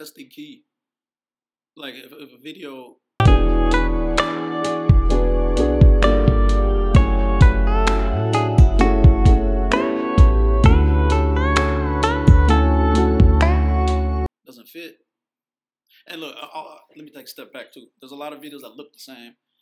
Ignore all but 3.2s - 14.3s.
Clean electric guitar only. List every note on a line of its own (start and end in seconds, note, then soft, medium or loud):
3.28 3.73 G#4 loud
3.74 3.86 B4 loud
4.20 6.03 D5 loud
6.04 6.96 D5 medium
6.96 7.42 C#5 loud
7.42 7.67 B4 medium
7.67 8.34 A4 medium
8.35 8.47 G#4 medium
8.81 9.75 F#4 medium
9.73 10.65 C#5 medium
10.66 11.12 B4 loud
11.12 11.37 A4 medium
11.36 11.87 C#5 loud
11.87 12.03 B4 loud
12.04 12.50 B4 medium
12.50 13.45 A4 medium
13.42 14.26 F#4 medium